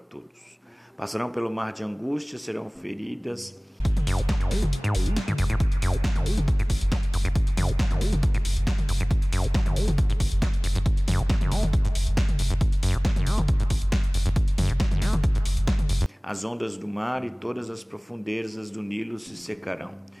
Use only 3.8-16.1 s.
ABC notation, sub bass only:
X:1
M:4/4
L:1/16
Q:1/4=137
K:F#m
V:1 name="Sub bass" clef=bass
z2 F,,, F,,, z2 F,,, F,,, z2 F,,, F,,, z2 F,,, F,,, | z2 F,,, F,,, z2 F,,, F,,, z2 F,,, F,,, z2 F,,, F,,, | z2 F,,, F,,, z2 F,,, F,,, z2 F,,, F,,, z2 F,,, F,,, | z2 F,,, F,,, z2 F,,, F,,, z2 F,,, F,,, z2 F,,, F,,, |
z2 F,,, F,,, z2 F,,, F,,, z2 F,,, F,,, z2 F,,, F,,, | z2 F,,, F,,, z2 F,,, F,,, z2 F,,, F,,, z2 F,,, F,,, | z2 F,,, F,,, z2 F,,, F,,, z2 F,,, F,,, z2 F,,, F,,, |]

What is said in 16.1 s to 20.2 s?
as ondas do mar e todas as profundezas do Nilo se secarão.